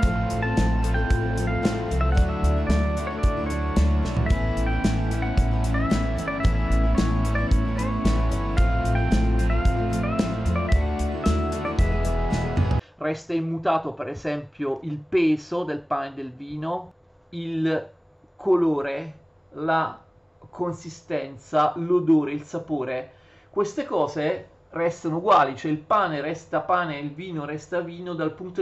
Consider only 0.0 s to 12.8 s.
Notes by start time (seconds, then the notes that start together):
0.00 A1 A2 F3 A3 C4 A4 F5, kick, closed hi-hat
0.04 F4
0.30 A1, closed hi-hat
0.42 C4 F4 A4 A5
0.56 A1 A2 F3 C4 F4 A4, snare, closed hi-hat
0.82 A2 F3 A3 C4 F4 A4, closed hi-hat
0.94 F4 A4 G5
0.99 C4
1.10 A1, kick, closed hi-hat
1.21 C4 F4 A4
1.36 F3 C4 F4 A4, closed hi-hat
1.47 F5
1.62 A1 A2 F3 A3 C4 F4 A4, snare, closed hi-hat
1.88 C2 F3 C4 F4 A4, closed hi-hat
2.01 E5
2.12 D3 F#3 A3 F#5
2.16 D2 D4 E4 F#4, kick, closed hi-hat
2.29 E5
2.43 D2, closed hi-hat
2.56 A3 D4 E4
2.67 D2 D3 F#3 D5, snare, closed hi-hat
2.71 A3 D4 E4
2.96 D3 F#3 A3 D4 E4 F#4, closed hi-hat
3.07 E4 C#5
3.13 A3 D4
3.19 D5
3.23 D2, kick, closed hi-hat
3.37 A3 D4 E4
3.46 F#3 C#5, closed hi-hat
3.51 A3 D4 E4
3.76 D2 D3 F#3 A3 D4 E4, snare, closed hi-hat
3.80 F#4
4.02 B1 F#3 A3 D4 E4, snare
4.17 floor tom
4.26 A2 E5, closed hi-hat
4.30 A1 E3 A3 B3 C#4 E4, kick
4.56 A1, closed hi-hat
4.66 E4 G5
4.72 B3 C#4
4.83 A1 A2 E3 B3 C#4 E4, snare, closed hi-hat
5.11 A2 E3 A3 B3 C#4 E4, closed hi-hat
5.22 B3 C#4 E4 F#5
5.37 A1, kick, closed hi-hat
5.51 B3 C#4 E4
5.64 E3 B3 C#4 E4, closed hi-hat
5.74 E5
5.90 A1 A2 E3 A3 B3 C#4 E4, snare, closed hi-hat
6.03 B3 C#4 E4
6.17 G1 E3 B3 C#4 E4, closed hi-hat
6.28 D5
6.40 A2 E3 B3 E5
6.45 A1 A3 C#4 E4, kick, closed hi-hat
6.55 E5
6.70 A1, closed hi-hat
6.84 B3 C#4 E4
6.95 A1 A2 E3 B3 C#4 E4 C#5, snare, closed hi-hat
7.24 A2 E3 A3 B3 C#4 E4, closed hi-hat
7.35 E4 D5
7.40 B3 C#4
7.49 A1 C#5, kick, closed hi-hat
7.65 B3 C#4 E4
7.77 E3 B3 C#4 E4 C#5, closed hi-hat
8.04 A1 A2 E3 A3 B3 C#4 E4, snare, closed hi-hat
8.17 B3 C#4 E4
8.30 G1 E3 B3 C#4 E4, closed hi-hat
8.57 A1 A2 F3 A3 C4 F4 F5, kick, closed hi-hat
8.84 A1, closed hi-hat
8.95 C4 F4 G5
9.00 A3
9.11 A1 A2 F3 A3 C4 F4, snare, closed hi-hat
9.37 F3 A3 C4 F4, closed hi-hat
9.41 A2
9.50 A3 C4 F4 F5
9.65 A1, kick, closed hi-hat
9.77 A3 C4 F4
9.90 F3 A3 C4 F4, closed hi-hat
10.03 E5
10.18 A1 A2 F3 A3 C4 F4, snare, closed hi-hat
10.32 A3 C4 F4
10.45 E2 F3 A3 C4 F4, closed hi-hat
10.56 D5
10.69 D2 D3 E5, kick, closed hi-hat
10.73 A3 D4 E4 F#4
10.81 F#5
10.99 D2, closed hi-hat
11.12 A3 E4 F#4
11.24 D#2 D3 A3 E4 E5, snare, closed hi-hat
11.28 F#4
11.52 D3 A3 D4 E4 F#4, closed hi-hat
11.65 A3 E4 F#4 D5
11.78 E1 E2 B2 E3 G#3 B3 G#4 E5, kick, closed hi-hat
11.92 E3 G#3 B3 G#4
12.03 E3 G#3 B3 G#4, closed hi-hat
12.30 E1 E2 B2 E3 G#3 B3 G#4, snare
12.43 E3 G#3 B3 G#4
12.56 G#1 E3 G#3 B3 G#4, mid tom
12.60 E2 B2 E3
12.71 floor tom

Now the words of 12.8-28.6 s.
resta immutato per esempio il peso del pane e del vino, il colore, la consistenza, l'odore, il sapore. Queste cose restano uguali, cioè il pane resta pane il vino resta vino dal punto